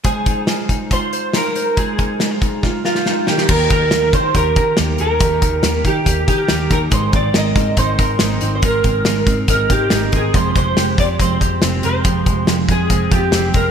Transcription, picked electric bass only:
\new Staff \with { instrumentName = "Picked electric bass" } { \clef bass \time 4/4 \key aes \lydian \tempo 4 = 140 r1 | r1 | ees,8 ees,8 ees,8 ees8 ees,8 ees8 ees,8 ees,8 | ees,8 ees,8 ees,8 ees8 ees,8 ees8 ees,8 ees,8 |
aes,,8 aes,,8 aes,,8 aes,8 aes,,8 aes,8 aes,,8 aes,,8 | aes,,8 aes,,8 aes,,8 aes,8 aes,,8 aes,8 aes,,8 aes,,8 | f,,8 f,,8 f,,8 f,8 f,,8 f,8 f,,8 f,,8 | f,,8 f,,8 f,,8 f,8 f,,8 f,8 f,,8 f,,8 | }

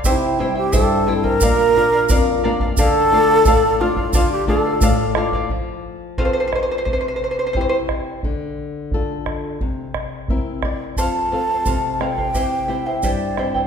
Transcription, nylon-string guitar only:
\new Staff \with { instrumentName = "Nylon-string guitar" } { \time 2/4 \key f \major \tempo 4 = 88 << { r2 | r2 | r2 | r2 |
r2 | r2 | r2 | r4 e''8 d''8 |
r2 | r2 | } \\ { c8 <g c' e'>8 g,8 <g c' e'>8 | bes,8 <bes d' f'>8 f,8 <bes d' f'>8 | d8 <a d' f'>8 a,8 <a d' f'>8 | d8 <a d' f'>8 a,8 <a d' f'>8 |
f4 <c' f' a'>4 | c4 <c' e' g'>4 | d4 <d' f' a'>4 | c4 <c' e' bes'>4 |
f,8 <c' f' a'>8 c8 <c' f' a'>8 | c8 <c' e' g'>8 g,8 <c' e' g'>8 | } >> }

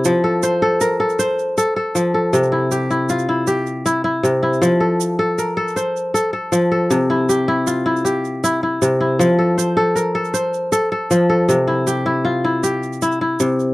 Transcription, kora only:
\new Staff \with { instrumentName = "Kora" } { \time 12/8 \key f \major \tempo 4. = 105 << { e'8 a'8 c''4 bes'4 c''4. a'4 a'8~ | a'8 e'8 g'4 f'4 g'4. e'4 e'8~ | e'8 a'4. bes'4 c''4. a'4 a'8~ | a'8 e'8 g'4 f'4 g'4. e'4 e'8~ |
e'8 a'8 c''4 bes'4 c''4. a'4 a'8~ | a'8 e'8 g'4 f'4 g'4. e'4. | } \\ { f4 r8 a'4 a'4 r8 a'4 f4 | c4 r8 e'4 e'4 r8 e'4 c4 | f4 r8 a'4 a'4 r8 a'4 f4 | c4 r8 e'4 e'4 r8 e'4 c4 |
f4 r8 a'4 a'4 r8 a'4 f4 | c4 r8 e'4 e'4 r8 e'4 c4 | } >> }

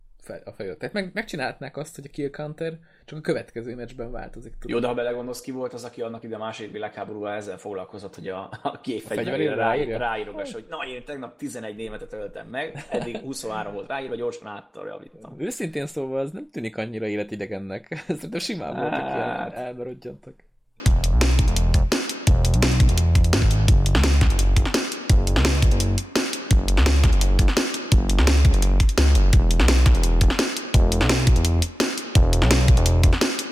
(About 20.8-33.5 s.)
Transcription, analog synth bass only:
\new Staff \with { instrumentName = "Analog synth bass" } { \clef bass \time 4/4 \key e \major \tempo 4 = 170 e,,8. b,,4 e,,8. e,,16 r4 r16 | e,,8. b,,4 e,,4~ e,,16 gis,,16 gis,,8. | fis,,8. cis,4 fis,,8. fis,,16 r4 r16 | fis,,8. cis,4 fis,,8. r4. |
fis,,8. cis,4 fis,,8. fis,,16 r4 r16 | fis,,8. cis,4 fis,,8. r8 cis,8 fis,,8 | e,,8. b,,4 e,,8. e,,16 r4 r16 | e,,8. b,,4 e,,8. r4. |
e,,8. b,,4 e,,8. e,,16 r4 r16 | }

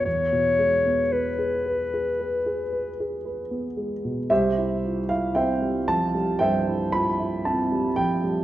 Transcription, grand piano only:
\new Staff \with { instrumentName = "Grand piano" } { \time 4/4 \key e \major \tempo 4 = 57 << { r1 | \key c \major <g' c'' e''>8. f''16 <c'' e'' g''>8 a''8 <c'' e'' g''>8 b''8 a''8 g''8 | } \\ { e,16 b,16 gis16 b16 b'16 gis'16 b'16 gis'16 b'16 gis'16 b'16 gis'16 b'16 b16 gis16 b,16 | c,16 e'16 f'16 e'16 c'16 g16 f16 g16 g,16 e'16 f'16 e'16 c'16 g16 f16 g16 | } >> }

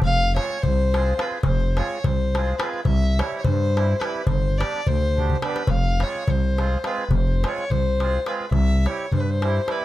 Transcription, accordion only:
\new Staff \with { instrumentName = "Accordion" } { \time 5/8 \tempo 4 = 106 r8 <aes c' f' aes'>8 r8 <aes c' f' aes'>8 <aes c' f' aes'>8 | r8 <aes c' f' aes'>8 r8 <aes c' f' aes'>8 <aes c' f' aes'>8 | r8 <g c' e' g'>8 r8 <g c' e' g'>8 <g c' e' g'>8 | r8 <g b d' g'>8 r8 <g b d' g'>8 <g b d' g'>8 |
r8 <aes c' f' aes'>8 r8 <aes c' f' aes'>8 <aes c' f' aes'>8 | r8 <aes c' f' aes'>8 r8 <aes c' f' aes'>8 <aes c' f' aes'>8 | r8 <g c' e' g'>8 r8 <g c' e' g'>8 <g c' e' g'>8 | }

